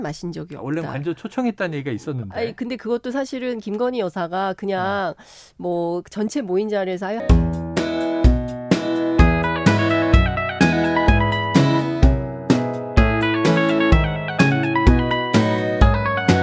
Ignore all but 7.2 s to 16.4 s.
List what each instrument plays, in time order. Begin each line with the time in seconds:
7.29 steel-string acoustic guitar E2, cello E2, kick, closed hi-hat
7.53 closed hi-hat
7.76 steel-string acoustic guitar E3 G#3 B3 E4, snare, closed hi-hat
8.01 closed hi-hat
8.24 cello B2, steel-string acoustic guitar B2, kick, closed hi-hat
8.48 closed hi-hat
8.71 steel-string acoustic guitar E3 G#3 B3 E4, snare, closed hi-hat
8.95 closed hi-hat
9.18 cello E2, steel-string acoustic guitar E2, upright piano G#4 B4 E5, clean electric guitar G#4, kick, closed hi-hat
9.43 clean electric guitar B4, closed hi-hat
9.56 clean electric guitar C#5
9.66 cello G#2, steel-string acoustic guitar E3 G#3 B3 E4, clean electric guitar B4, snare, closed hi-hat
9.79 clean electric guitar C#5
9.90 clean electric guitar E5, closed hi-hat
10.02 clean electric guitar C#5
10.13 cello F#2, steel-string acoustic guitar B2, clean electric guitar E5, kick, closed hi-hat
10.26 clean electric guitar F#5
10.37 clean electric guitar E5
10.49 clean electric guitar F#5
10.61 cello E2, steel-string acoustic guitar E3 G#3 B3 E4, clean electric guitar G#5, snare, closed hi-hat
10.73 clean electric guitar F#5
10.84 clean electric guitar G#5, closed hi-hat
10.96 clean electric guitar B5
11.07 cello G#2, upright piano G#4 B4 E5, clean electric guitar G#5, kick, closed hi-hat
11.20 clean electric guitar B5
11.32 clean electric guitar B5, closed hi-hat
11.54 cello C#3, steel-string acoustic guitar E3 G#3 B3 E4, snare, closed hi-hat
11.79 steel-string acoustic guitar B3 E4, closed hi-hat
12.03 steel-string acoustic guitar F#2, cello C3, kick, closed hi-hat
12.50 steel-string acoustic guitar G#2, cello B2, upright piano G#4 B4 E5, snare, closed hi-hat
12.73 closed hi-hat
12.97 cello A2, steel-string acoustic guitar A2, clean electric guitar G#4, upright piano A4 C#5 E5, kick, closed hi-hat
13.21 clean electric guitar B4, closed hi-hat
13.34 clean electric guitar C#5
13.45 steel-string acoustic guitar E3 A3 C#4 E4, cello E3, clean electric guitar B4, snare, closed hi-hat
13.57 clean electric guitar C#5
13.68 clean electric guitar E5, closed hi-hat
13.80 clean electric guitar C#5
13.92 steel-string acoustic guitar G#2, cello D#3, clean electric guitar E5, kick, closed hi-hat
14.04 clean electric guitar F#5
14.16 clean electric guitar E5
14.28 clean electric guitar F#5
14.39 steel-string acoustic guitar A2, cello C#3, clean electric guitar G#5, snare, closed hi-hat
14.52 clean electric guitar F#5
14.63 clean electric guitar G#5, closed hi-hat
14.76 clean electric guitar B5
14.86 cello B2, upright piano F#4 B4 D#5, clean electric guitar G#5, kick, closed hi-hat
14.99 clean electric guitar B5
15.11 clean electric guitar B5, closed hi-hat
15.33 cello A2, steel-string acoustic guitar F#3 B3 D#4 F#4, snare, closed hi-hat
15.58 closed hi-hat
15.81 steel-string acoustic guitar F#2, cello G#2, clean electric guitar G#4, kick, closed hi-hat
15.94 clean electric guitar B4
16.06 clean electric guitar C#5
16.17 clean electric guitar F#5
16.28 cello F#2, steel-string acoustic guitar F#3 B3 D#4 F#4, upright piano F#4 B4 F#5, snare, closed hi-hat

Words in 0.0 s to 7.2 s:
마신 적이 없다. 원래 완전 초청했다는 얘기가 있었는데. 아니, 근데 그것도 사실은 김건희 여사가 그냥 아. 뭐 전체 모인 자리에서 아유